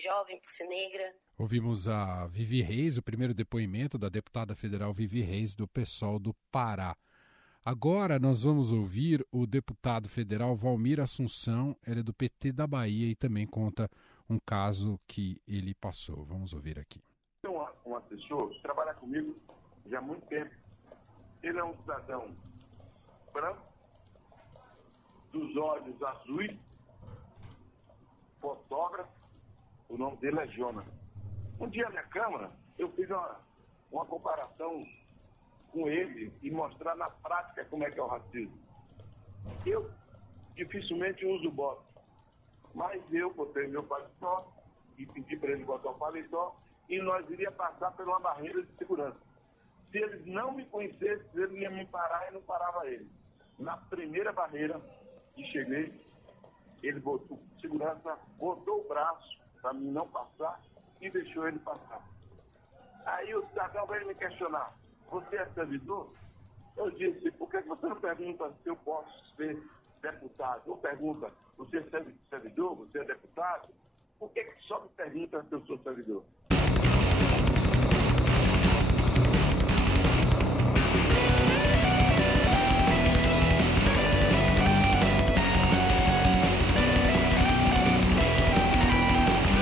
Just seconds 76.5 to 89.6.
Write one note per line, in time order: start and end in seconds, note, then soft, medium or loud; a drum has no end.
76.50 76.66 D1 medium
76.50 76.65 D2 loud
76.50 snare loud
76.50 crash medium
76.59 kick medium
76.67 76.84 B0 medium
76.67 76.81 B1 medium
76.67 kick medium
76.67 crash medium
76.76 kick medium
76.84 77.02 B0 loud
76.84 77.01 B1 loud
76.84 kick medium
76.84 crash medium
76.94 kick medium
77.02 77.19 F#1 loud
77.02 77.19 F#2 loud
77.02 kick medium
77.02 crash medium
77.11 kick loud
77.20 77.37 B0 medium
77.20 77.38 B1 loud
77.20 kick medium
77.20 snare loud
77.20 crash medium
77.29 kick medium
77.39 77.55 B0 medium
77.39 77.53 B1 medium
77.39 kick medium
77.39 crash medium
77.47 kick loud
77.56 77.73 B0 medium
77.56 77.71 B1 medium
77.56 kick medium
77.56 crash medium
77.65 kick medium
77.74 77.90 B0 medium
77.74 77.89 B1 medium
77.74 kick medium
77.74 crash medium
77.83 kick medium
77.91 78.08 D1 medium
77.91 78.09 D2 loud
77.91 kick medium
77.91 snare loud
77.91 crash medium
78.00 kick medium
78.09 78.26 B0 medium
78.09 78.24 B1 medium
78.09 kick medium
78.09 crash medium
78.18 kick medium
78.27 78.44 B0 medium
78.27 78.45 B1 loud
78.27 kick loud
78.27 crash medium
78.36 kick medium
78.45 78.62 F#1 loud
78.45 78.63 F#2 loud
78.45 kick medium
78.45 crash medium
78.54 kick medium
78.63 78.79 B0 loud
78.63 78.80 B1 loud
78.63 kick medium
78.63 snare loud
78.63 crash medium
78.72 kick medium
78.81 78.97 B0 medium
78.81 78.95 B1 medium
78.81 kick medium
78.81 crash medium
78.90 kick loud
78.98 79.15 B0 medium
78.98 79.13 B1 medium
78.98 kick medium
78.98 crash medium
79.07 kick medium
79.15 79.33 B0 medium
79.15 79.30 B1 medium
79.15 kick medium
79.15 crash medium
79.25 kick medium
79.33 79.50 D1 medium
79.33 79.49 D2 loud
79.33 kick medium
79.33 snare loud
79.33 crash medium
79.43 kick medium
79.49 79.68 B0 medium
79.49 79.65 B1 medium
79.49 kick medium
79.49 crash medium
79.60 kick medium
79.68 79.86 B0 loud
79.68 79.86 B1 loud
79.68 kick medium
79.68 crash medium
79.78 kick medium
79.86 80.04 F#1 medium
79.86 80.04 F#2 loud
79.86 kick medium
79.86 crash medium
79.96 kick medium
80.04 80.21 B0 loud
80.04 80.21 B1 loud
80.04 kick medium
80.04 snare loud
80.04 crash medium
80.13 kick medium
80.22 80.39 B0 medium
80.22 80.37 B1 medium
80.22 kick medium
80.22 crash medium
80.32 kick loud
80.40 80.57 B0 medium
80.40 80.54 B1 medium
80.40 kick medium
80.40 high tom medium
80.59 80.75 B0 medium
80.59 80.73 B1 medium
80.59 mid tom medium
80.76 81.09 D1 medium
80.76 81.11 D2 loud
80.76 kick medium
80.76 snare medium
80.94 snare medium
81.10 81.25 B0 medium
81.10 81.99 B1 medium
81.10 82.00 F#2 loud
81.10 81.99 B2 loud
81.10 81.45 F#4 medium
81.10 81.44 B4 medium
81.10 kick loud
81.10 crash loud
81.10 crash medium
81.29 81.42 B0 medium
81.29 kick medium
81.29 crash medium
81.38 kick medium
81.46 81.59 B0 medium
81.46 81.72 B4 medium
81.46 81.75 D5 medium
81.46 snare loud
81.46 crash medium
81.64 81.78 B0 medium
81.64 82.18 F#2 medium
81.64 82.17 B2 medium
81.64 kick medium
81.64 crash medium
81.68 82.18 B1 medium
81.74 81.83 C#5 medium
81.74 81.83 E5 medium
81.74 kick loud
81.82 81.96 B0 medium
81.82 82.08 D5 medium
81.82 82.08 F#5 loud
81.82 kick loud
81.82 crash medium
81.99 82.13 B0 medium
81.99 82.17 B1 medium
81.99 82.17 F#2 medium
81.99 82.16 B2 medium
81.99 kick loud
81.99 crash medium
82.09 82.20 C#5 medium
82.09 82.19 E5 medium
82.09 kick medium
82.17 82.31 B0 medium
82.17 82.52 B1 medium
82.17 82.53 F#2 medium
82.17 82.46 B4 medium
82.17 82.47 D5 medium
82.17 snare loud
82.17 crash medium
82.21 82.52 B2 medium
82.34 82.53 B0 medium
82.34 kick medium
82.34 crash medium
82.44 82.53 D5 medium
82.44 82.53 F#5 medium
82.44 kick medium
82.51 82.66 E1 medium
82.51 83.40 E2 medium
82.51 83.41 B2 loud
82.51 83.40 E3 medium
82.51 82.86 E5 loud
82.51 82.90 G5 loud
82.51 kick medium
82.51 crash medium
82.70 82.84 E1 loud
82.70 kick medium
82.70 crash medium
82.79 kick medium
82.87 83.02 E1 medium
82.87 83.22 B4 medium
82.87 snare loud
82.87 crash medium
82.92 83.23 E5 loud
83.05 83.19 E1 medium
83.05 83.56 E2 medium
83.05 83.58 B2 medium
83.05 83.58 E3 loud
83.05 kick medium
83.05 crash medium
83.15 kick loud
83.24 83.38 E1 loud
83.24 83.57 B4 medium
83.24 83.58 E5 medium
83.24 kick loud
83.24 crash medium
83.41 83.55 E2 medium
83.41 83.57 E2 medium
83.41 83.58 B2 medium
83.41 83.58 E3 medium
83.41 kick medium
83.41 crash medium
83.51 kick medium
83.58 83.78 E1 medium
83.58 83.75 E2 medium
83.58 83.76 B2 medium
83.58 83.77 E3 medium
83.58 snare loud
83.58 crash medium
83.76 83.91 G1 medium
83.76 84.63 G2 loud
83.76 84.65 D3 loud
83.76 84.66 G3 medium
83.76 kick medium
83.76 crash medium
83.86 83.93 A#4 medium
83.86 83.94 C#5 medium
83.86 kick medium
83.95 84.08 G1 loud
83.95 84.28 B4 medium
83.95 84.30 D5 medium
83.95 kick loud
83.95 crash medium
84.12 84.26 G1 loud
84.12 kick medium
84.12 crash medium
84.22 kick loud
84.30 84.44 G1 loud
84.30 84.82 G2 medium
84.30 84.82 D3 medium
84.30 84.82 G3 medium
84.30 84.56 B4 medium
84.30 snare loud
84.30 crash medium
84.35 84.57 E5 medium
84.48 84.62 G1 medium
84.48 kick medium
84.48 crash medium
84.57 84.63 D5 medium
84.57 84.64 F#5 medium
84.57 kick loud
84.65 84.79 G1 medium
84.65 84.82 G2 medium
84.65 84.83 D3 medium
84.65 84.82 G3 medium
84.65 84.91 D5 medium
84.65 84.91 G5 loud
84.65 kick loud
84.65 crash medium
84.83 84.97 G1 loud
84.83 85.19 G2 medium
84.83 85.18 D3 medium
84.83 85.18 G3 medium
84.83 kick medium
84.83 crash medium
84.93 85.01 D5 medium
84.93 85.02 F#5 medium
84.93 kick medium
85.01 85.15 G1 medium
85.01 85.35 B4 medium
85.01 85.38 E5 loud
85.01 snare loud
85.01 crash medium
85.19 85.32 G1 loud
85.19 kick medium
85.19 crash medium
85.28 kick medium
85.37 85.50 F#1 medium
85.37 86.24 F#2 medium
85.37 86.25 C#3 loud
85.37 86.24 F#3 loud
85.37 85.70 F#5 loud
85.37 85.74 A#5 loud
85.37 kick medium
85.37 crash medium
85.55 85.68 F#1 loud
85.55 kick medium
85.55 crash medium
85.63 kick medium
85.71 85.85 F#1 medium
85.71 86.05 C#5 medium
85.71 86.09 F#5 medium
85.71 snare loud
85.71 crash medium
85.88 86.04 F#1 medium
85.88 86.39 F#2 medium
85.88 86.41 C#3 medium
85.88 86.41 F#3 medium
85.88 kick medium
85.88 crash medium
85.98 kick medium
86.07 86.21 F#1 medium
86.07 86.40 C#5 medium
86.07 86.42 F#5 medium
86.07 kick medium
86.07 crash medium
86.25 86.38 F#2 loud
86.25 86.41 F#2 medium
86.25 86.42 C#3 medium
86.25 86.42 F#3 loud
86.25 kick medium
86.25 crash medium
86.34 kick medium
86.42 86.56 F#1 medium
86.42 86.76 F#2 medium
86.42 86.77 C#3 medium
86.42 86.78 F#3 medium
86.42 snare loud
86.42 crash medium
86.60 86.74 F#1 medium
86.60 kick medium
86.60 crash medium
86.69 kick medium
86.76 86.92 B0 medium
86.76 87.65 B1 medium
86.76 87.65 F#2 loud
86.76 87.64 B2 loud
86.76 87.11 B4 medium
86.76 87.10 D5 medium
86.76 kick loud
86.76 crash medium
86.96 87.10 B0 loud
86.96 kick medium
86.96 crash medium
87.05 kick medium
87.10 87.27 B0 medium
87.10 87.36 B4 medium
87.10 87.39 E5 medium
87.10 crash medium
87.15 snare loud
87.29 87.45 B0 medium
87.29 87.82 B1 medium
87.29 87.83 F#2 medium
87.29 87.83 B2 medium
87.29 kick medium
87.29 crash medium
87.37 87.44 D5 medium
87.37 87.46 F#5 medium
87.37 kick medium
87.45 87.72 D5 medium
87.45 87.72 G5 loud
87.49 87.63 B0 loud
87.49 kick loud
87.49 crash medium
87.65 87.81 B0 medium
87.65 87.82 B1 medium
87.65 87.83 F#2 medium
87.65 87.83 B2 medium
87.65 kick medium
87.65 crash medium
87.72 87.91 D5 medium
87.72 87.90 F#5 medium
87.72 kick loud
87.83 87.98 B0 medium
87.83 88.18 B1 medium
87.83 88.19 F#2 medium
87.83 88.18 B2 loud
87.83 snare loud
87.83 crash medium
88.03 88.16 D1 medium
88.03 kick medium
88.03 crash medium
88.12 kick medium
88.17 88.34 E1 medium
88.17 89.07 E2 medium
88.17 89.07 B2 loud
88.17 88.51 B4 medium
88.17 88.52 E5 loud
88.17 kick medium
88.17 crash medium
88.21 89.07 E3 loud
88.38 88.52 E1 loud
88.38 kick medium
88.38 crash medium
88.47 kick medium
88.52 88.69 E1 medium
88.52 88.79 E5 loud
88.52 88.81 G5 loud
88.52 snare loud
88.52 crash medium
88.73 88.87 E1 medium
88.73 89.24 E2 medium
88.73 89.25 B2 medium
88.73 89.25 E3 loud
88.73 kick loud
88.73 crash medium
88.79 88.87 F#5 medium
88.79 88.89 A#5 loud
88.79 kick loud
88.87 89.13 G5 medium
88.87 89.17 B5 loud
88.92 89.05 E1 medium
88.92 kick loud
88.92 crash medium
89.08 89.23 E2 medium
89.08 89.26 E2 medium
89.08 89.26 B2 medium
89.08 89.25 E3 medium
89.08 kick medium
89.08 crash medium
89.14 89.32 E5 medium
89.14 89.33 G5 medium
89.18 kick medium
89.26 89.40 F#1 medium
89.26 89.43 E2 medium
89.26 89.44 B2 medium
89.26 89.44 E3 loud
89.26 snare loud
89.26 crash medium
89.45 89.58 G1 medium
89.45 89.62 G2 loud
89.45 89.62 D3 loud
89.45 89.62 G3 loud
89.45 kick medium
89.45 crash medium
89.53 89.62 G4 medium
89.53 kick medium
89.58 89.62 B4 loud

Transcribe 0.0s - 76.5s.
jovem, por ser negra. Ouvimos a Vivi Reis, o primeiro depoimento da deputada federal Vivi Reis, do PSOL do Pará. Agora nós vamos ouvir o deputado federal Valmir Assunção, ele é do PT da Bahia e também conta um caso que ele passou. Vamos ouvir aqui. Tem um, assessor que trabalha comigo já há muito tempo. Ele é um cidadão branco, dos olhos azuis, fotógrafo, o nome dele é Jonas. Um dia na Câmara, eu fiz uma, uma comparação com ele e mostrar na prática como é que é o racismo. Eu dificilmente uso bota, mas eu botei meu paletó e pedi para ele botar o paletó e nós iria passar por uma barreira de segurança. Se ele não me conhecesse, ele ia me parar e não parava ele. Na primeira barreira que cheguei, ele botou segurança, botou o braço para mim não passar e deixou ele passar. Aí o cidadão veio me questionar, você é servidor? Eu disse, por que você não pergunta se eu posso ser deputado? Ou pergunta, você é servidor, você é deputado? Por que, que só me pergunta se eu sou servidor?